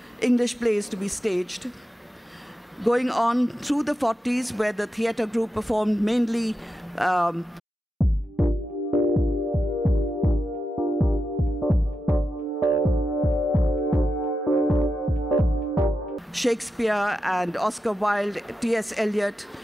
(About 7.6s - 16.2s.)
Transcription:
8.01 16.19 D4 medium
8.01 11.47 G4 medium
8.01 kick loud
8.24 open hi-hat loud
8.34 11.47 F5 medium
8.39 8.47 D4 medium
8.39 8.47 F4 medium
8.39 8.47 G4 medium
8.39 8.47 A#4 medium
8.39 8.47 D5 loud
8.39 kick loud
8.55 11.47 A#4 medium
8.70 open hi-hat loud
8.93 10.20 D4 medium
8.93 10.20 F4 medium
8.93 10.20 G4 medium
8.93 10.20 A#4 medium
8.93 10.20 D5 loud
9.16 kick medium
9.16 open hi-hat loud
9.54 kick medium
9.62 open hi-hat loud
9.85 kick loud
10.08 open hi-hat loud
10.23 10.32 D4 medium
10.23 10.32 F4 medium
10.23 10.32 G4 medium
10.23 10.32 A#4 medium
10.23 10.32 D5 medium
10.23 kick loud
10.55 open hi-hat loud
10.78 10.99 D4 medium
10.78 10.99 F4 medium
10.78 10.99 G4 medium
10.78 10.99 A#4 medium
10.78 10.99 D5 medium
11.01 11.16 D4 medium
11.01 11.16 F4 medium
11.01 11.16 G4 medium
11.01 11.16 A#4 medium
11.01 11.16 D5 medium
11.01 kick loud
11.01 open hi-hat loud
11.39 kick medium
11.47 open hi-hat loud
11.62 11.70 D4 medium
11.62 11.70 F#4 medium
11.62 11.70 A4 medium
11.62 15.39 A4 medium
11.62 11.70 C5 medium
11.62 11.70 D5 medium
11.70 kick loud
11.93 open hi-hat medium
12.05 12.16 D4 medium
12.05 12.16 F#4 medium
12.05 12.16 A4 medium
12.05 12.16 C5 medium
12.05 12.16 D5 loud
12.05 15.39 F#5 medium
12.05 kick loud
12.12 16.19 C5 medium
12.39 open hi-hat loud
12.62 13.89 D4 medium
12.62 13.89 F#4 medium
12.62 13.89 A4 medium
12.62 13.89 C5 medium
12.62 13.89 D5 loud
12.85 kick loud
12.85 open hi-hat medium
13.23 kick medium
13.31 open hi-hat loud
13.54 kick loud
13.78 open hi-hat medium
13.93 14.01 D4 medium
13.93 14.01 F#4 medium
13.93 14.01 A4 medium
13.93 14.01 C5 medium
13.93 14.01 D5 medium
13.93 kick loud
14.24 open hi-hat medium
14.47 14.68 D4 medium
14.47 14.68 F#4 medium
14.47 14.68 A4 medium
14.47 14.68 C5 medium
14.47 14.68 D5 medium
14.70 14.85 D4 medium
14.70 14.85 F#4 medium
14.70 14.85 A4 medium
14.70 14.85 C5 medium
14.70 14.85 D5 medium
14.70 kick loud
14.70 open hi-hat medium
15.08 kick medium
15.16 open hi-hat medium
15.31 15.38 D4 medium
15.31 15.38 F#4 medium
15.31 15.38 A4 medium
15.31 15.38 C5 medium
15.31 15.38 D5 medium
15.39 kick loud
15.48 16.19 G4 medium
15.62 open hi-hat medium
15.68 16.19 A#4 medium
15.77 15.85 D4 medium
15.77 15.85 F4 medium
15.77 15.85 G4 medium
15.77 15.86 A#4 medium
15.77 15.85 D5 loud
15.77 kick loud
16.08 16.19 F5 medium
16.08 open hi-hat loud

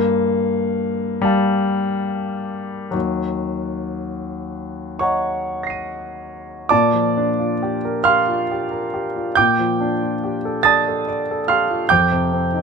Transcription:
0.00 2.88 G2 medium
0.00 1.25 A#3 medium
1.22 2.91 G3 medium
1.22 2.88 F5 soft
1.22 2.88 A5 soft
2.91 6.68 D#2 soft
2.91 5.01 F#3 medium
4.99 6.67 C#5 medium
4.99 6.68 D#5 soft
4.99 6.67 F#5 medium
4.99 6.68 A#5 soft
4.99 6.70 C#6 medium
5.63 6.68 A#6 soft
5.63 6.70 C7 soft
5.70 6.71 D#7 soft
6.69 9.32 A#2 medium
6.69 8.02 D5 medium
6.69 8.02 A5 medium
6.69 8.06 D6 medium
6.94 7.30 F3 soft
7.17 7.53 D4 soft
7.39 7.75 F4 soft
7.63 7.98 G4 soft
7.85 8.20 A#4 soft
8.04 8.42 G4 soft
8.04 9.31 F5 medium
8.04 9.31 C6 medium
8.04 9.35 F6 loud
8.28 8.63 F4 soft
8.52 8.85 G4 soft
8.71 9.06 A#4 soft
8.94 9.28 G4 soft
9.16 9.37 F4 soft
9.35 11.87 A#2 medium
9.35 10.62 G5 medium
9.35 10.62 D6 medium
9.35 10.65 G6 loud
9.59 9.93 F3 soft
9.81 10.14 D4 soft
10.03 10.36 F4 soft
10.24 10.58 G4 soft
10.45 10.79 A4 soft
10.63 11.00 D5 medium
10.63 11.05 A5 medium
10.63 11.04 D#6 medium
10.63 11.07 A6 loud
10.88 11.21 A4 soft
11.08 11.41 D5 soft
11.31 11.62 A4 soft
11.48 11.83 G4 soft
11.48 11.87 F5 medium
11.48 11.88 C6 medium
11.48 11.90 F6 medium
11.70 11.91 F4 soft
11.89 12.62 F2 medium
11.89 12.62 G5 medium
11.89 12.62 D6 medium
11.89 12.62 G6 loud
12.12 12.46 C3 soft
12.33 12.62 C4 soft
12.53 12.62 D#4 soft

